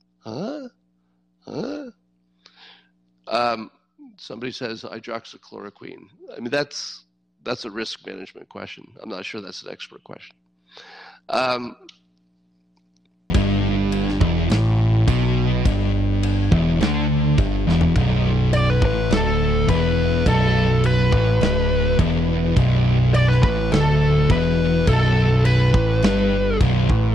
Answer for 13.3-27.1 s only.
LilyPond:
<<
  \new Staff \with { instrumentName = "Lead electric guitar" } { \time 4/4 \key b \minor \tempo 4 = 104 r1 | r1 | r4 d''16 b'16 b'8 a'4 b'4 | a'4 b'2 r4 |
r4 d''16 b'16 b'8 a'4 b'4 | a'4 b'2 r4 | }
  \new Staff \with { instrumentName = "Distorted electric guitar" } { \clef bass \time 4/4 \key b \minor g,4. e,8 a,4 b,4 | g,4. e,8 d4 g,8 e,8 | b,,4. a,8 d,4 e,4 | b,,4. a,8 d,4 e,4 |
b,,4. a,8 d,4 e,4 | b,,4. a,8 g,4 b,,8 a,8 | }
  \new Staff \with { instrumentName = "Picked electric bass" } { \clef bass \time 4/4 \key b \minor g,,4. e,,8 a,,4 b,,4 | g,,4. e,,8 d,4 g,,8 e,,8 | b,,,4. a,,8 d,,4 e,,4 | b,,,4. a,,8 d,,4 e,,4 |
b,,,4. a,,8 d,,4 e,,4 | b,,,4. a,,8 g,,4 b,,,8 a,,8 | }
  \new DrumStaff \with { instrumentName = "Drums" } \drummode { \time 4/4 <cymc bd>4 cymc16 sn16 bd8 <cymc sn>4 <cymc bd>4 | <cymc bd>4 cymc8 bd8 <cymc sn>4 <cymc bd>8 sn16 tomfh16 | <cymc bd>4 cymc8 bd8 <cymc sn>4 <cymc bd>4 | <cymc bd>4 cymc8 bd8 <cymc sn>4 <cymc bd>4 |
<cymc bd>4 cymc16 sn16 bd8 <cymc sn>4 <cymc bd>4 | <cymc bd>4 cymc8 bd8 <cymc sn>4 <cymc bd>8 bd8 | }
>>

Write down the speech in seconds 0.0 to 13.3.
Huh? Huh? Um, somebody says hydroxychloroquine. I mean, that's that's a risk management question. I'm not sure that's an expert question. Um,